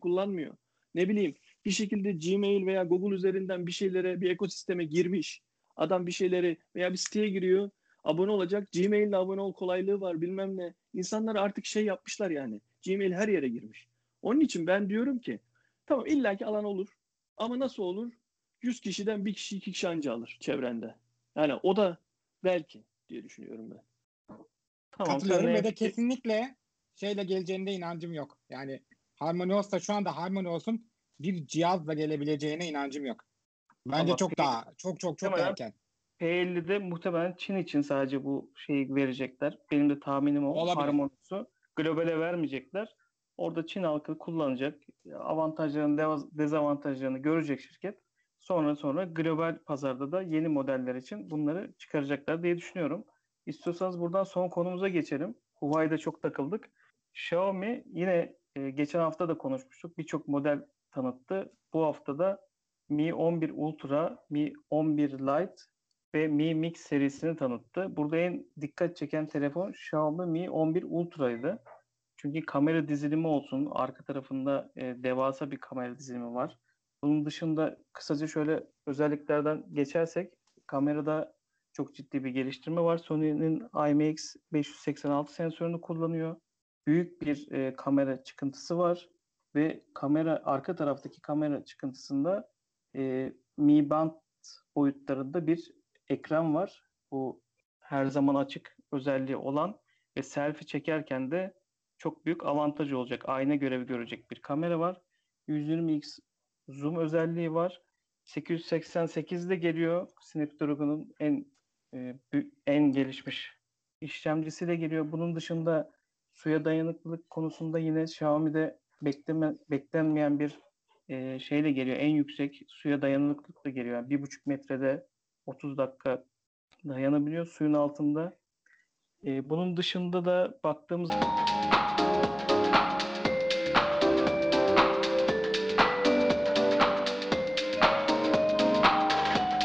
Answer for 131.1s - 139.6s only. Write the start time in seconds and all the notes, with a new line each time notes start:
Already playing: D#2 C#3 G#3 A#3 C4 D#4 G#5
131.12 closed hi-hat, shaker
131.22 F#3 C#5 A#5, kick, closed hi-hat, ride, shaker
131.37 snare, closed hi-hat
131.47 G#5, closed hi-hat, open hi-hat, ride, shaker
131.62 D#2, closed hi-hat, shaker
131.72 kick, snare, clap, closed hi-hat, ride, shaker
131.88 shaker
131.97 D#2 F#3 C#4 D#4 F4 G#4, closed hi-hat, open hi-hat, ride, shaker
132.13 D#2, closed hi-hat, shaker
132.23 A#1, kick, closed hi-hat, ride, shaker
132.39 snare, closed hi-hat, shaker
132.48 G#2 F#3 C#4 D#4 F4 G#4, closed hi-hat, open hi-hat, ride, shaker
132.64 snare, closed hi-hat, shaker
132.74 kick, snare, clap, closed hi-hat, ride, shaker
132.90 C#2, closed hi-hat, shaker
133.00 closed hi-hat, open hi-hat, ride, shaker
133.15 closed hi-hat, shaker
133.24 G3 E4 C5, kick, closed hi-hat, ride, shaker
133.40 closed hi-hat
133.50 closed hi-hat, open hi-hat, ride, shaker
133.66 D2, closed hi-hat, shaker
133.75 D5, kick, snare, clap, closed hi-hat, open hi-hat, ride, shaker
133.91 snare
134.01 D2 F3 C4 D4 E4 G4, closed hi-hat, open hi-hat, ride, shaker
134.17 D2, snare, shaker
134.27 D5, kick, closed hi-hat, ride, shaker
134.42 closed hi-hat, shaker
134.52 F3 C4 D4 E4 G4, closed hi-hat, open hi-hat, ride, shaker
134.68 G2, closed hi-hat, shaker
134.77 C5, kick, snare, clap, closed hi-hat, ride, shaker
134.93 shaker
135.02 A1, closed hi-hat, open hi-hat, ride, shaker
135.18 closed hi-hat, shaker
135.28 D4 A4 B4, kick, closed hi-hat, ride, shaker
135.43 snare, closed hi-hat
135.53 closed hi-hat, open hi-hat, ride, shaker
135.69 A1, closed hi-hat, shaker
135.78 B4, kick, snare, clap, closed hi-hat, ride, shaker
136.05 A1 C3 G3 A3 B3 D4 D5, closed hi-hat, open hi-hat, ride, shaker
136.19 A1, closed hi-hat, shaker
136.30 E2, kick, closed hi-hat, ride, shaker
136.45 snare, closed hi-hat, shaker
136.55 C3 G3 A3 B3 D4, closed hi-hat, open hi-hat, ride, shaker
136.71 snare, closed hi-hat, shaker
136.81 kick, snare, clap, closed hi-hat, ride, shaker
136.96 closed hi-hat, shaker
137.06 closed hi-hat, open hi-hat, ride, shaker
137.22 closed hi-hat, shaker
137.32 G#3 D#4 C5 C6, kick, closed hi-hat, ride, shaker
137.47 closed hi-hat
137.57 closed hi-hat, open hi-hat, ride, shaker
137.73 A#1, closed hi-hat, shaker
137.77 D#5
137.83 C#5, kick, snare, clap, closed hi-hat, open hi-hat, ride, shaker
137.98 snare
138.08 A#1 C#3 G#3 A#3 C4 D#4, closed hi-hat, open hi-hat, ride, shaker
138.23 A#1, snare, shaker
138.34 D#5, kick, closed hi-hat, ride, shaker
138.49 closed hi-hat, shaker
138.59 C#3 G#3 A#3 C4 D#4, closed hi-hat, open hi-hat, ride, shaker
138.74 D#2, closed hi-hat, shaker
138.84 G5, kick, snare, clap, closed hi-hat, ride, shaker
139.00 shaker
139.10 D#2, snare, open hi-hat, ride, shaker
139.17 snare, open hi-hat
139.25 snare, closed hi-hat, open hi-hat, shaker
139.30 snare, open hi-hat
139.35 A#3 D#4 C#5 F#5, kick, closed hi-hat, ride, shaker
139.51 snare, closed hi-hat
139.61 closed hi-hat, open hi-hat, ride, shaker